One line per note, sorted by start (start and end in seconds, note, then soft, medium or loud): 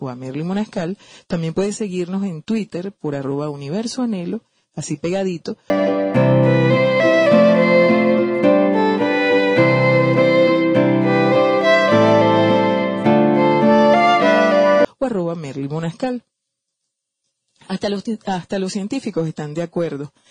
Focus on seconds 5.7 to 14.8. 5.70 5.86 G3 soft
5.70 5.86 D4 soft
5.70 5.86 G4 soft
5.70 5.85 B4 soft
5.70 5.85 D5 medium
5.86 6.15 D4 soft
5.86 6.15 G4 soft
5.86 6.14 B4 soft
6.14 6.72 C3 medium
6.14 6.72 E3 medium
6.14 6.71 G3 medium
6.14 6.72 C4 medium
6.14 6.72 E4 medium
6.14 6.73 C5 medium
6.45 6.72 B4 medium
6.70 7.02 G3 soft
6.70 7.02 C4 soft
6.70 7.02 E4 medium
6.70 7.01 C5 medium
6.70 7.02 C5 medium
7.00 7.30 E4 soft
7.00 7.30 C5 soft
7.00 7.28 E5 medium
7.04 7.31 G3 soft
7.04 7.31 C4 soft
7.26 7.57 D5 medium
7.31 7.88 F3 medium
7.31 7.87 A3 medium
7.31 7.88 C4 medium
7.31 7.88 F4 medium
7.31 7.88 C5 medium
7.57 8.12 C5 medium
7.88 8.17 A3 soft
7.88 8.17 C4 soft
7.88 8.16 F4 medium
7.88 8.16 C5 soft
8.17 8.43 C4 soft
8.17 8.44 F4 soft
8.17 8.42 C5 soft
8.43 9.00 G3 medium
8.43 8.99 D4 medium
8.43 9.01 G4 medium
8.43 9.01 C5 medium
8.74 9.00 A4 medium
9.00 9.31 G3 soft
9.00 9.31 D4 medium
9.00 9.30 G4 medium
9.00 9.59 B4 medium
9.00 9.29 B4 medium
9.30 9.56 D4 soft
9.30 9.56 G4 soft
9.30 9.57 B4 soft
9.56 10.15 C3 medium
9.56 10.75 E3 medium
9.56 10.16 G3 medium
9.56 10.17 C4 medium
9.56 10.16 E4 medium
9.56 10.17 C5 medium
9.56 10.15 C5 medium
10.16 10.47 G3 soft
10.16 10.46 C4 soft
10.16 10.46 E4 soft
10.16 10.58 C5 medium
10.16 10.46 C5 soft
10.47 10.73 G3 soft
10.47 10.75 C4 soft
10.47 10.75 E4 soft
10.47 10.75 C5 soft
10.74 11.33 C3 medium
10.74 11.33 E3 medium
10.74 11.32 G3 medium
10.74 11.33 D4 medium
10.74 11.34 E4 medium
10.74 11.34 C5 medium
11.04 11.33 G4 medium
11.04 11.33 B4 medium
11.32 11.90 G3 soft
11.32 11.91 D4 soft
11.32 11.90 E4 medium
11.32 11.64 G4 medium
11.32 11.63 C5 medium
11.32 11.91 C5 medium
11.64 11.90 C5 medium
11.64 11.89 E5 medium
11.90 12.49 A2 medium
11.90 12.49 E3 medium
11.90 12.48 G3 medium
11.90 12.48 C4 medium
11.90 12.49 E4 medium
11.90 12.49 A4 medium
11.90 12.23 A4 medium
11.90 12.22 D5 medium
12.21 12.79 A4 medium
12.21 12.79 C5 medium
12.49 13.05 G3 soft
12.49 13.05 C4 soft
12.49 13.05 E4 medium
12.49 13.05 A4 medium
13.04 13.63 D3 medium
13.04 13.61 A3 medium
13.04 13.61 D4 medium
13.04 13.62 F4 medium
13.04 13.62 A4 medium
13.36 13.63 A4 medium
13.36 13.62 C5 medium
13.62 14.21 A3 soft
13.62 14.20 D4 soft
13.62 14.21 F4 soft
13.62 14.21 A4 soft
13.62 13.97 A4 medium
13.62 13.95 D5 medium
13.94 14.23 D5 medium
13.94 14.21 F5 medium
14.21 14.78 G3 medium
14.21 14.79 D4 medium
14.21 14.79 G4 medium
14.21 14.79 B4 medium
14.21 14.53 B4 medium
14.21 14.53 E5 medium
14.52 14.85 B4 medium
14.52 14.85 D5 medium
14.79 14.85 G3 soft
14.79 14.85 D4 soft
14.79 14.85 G4 soft
14.79 14.85 B4 medium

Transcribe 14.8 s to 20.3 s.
o arroba Merly Monascal. Hasta los, hasta los científicos están de acuerdo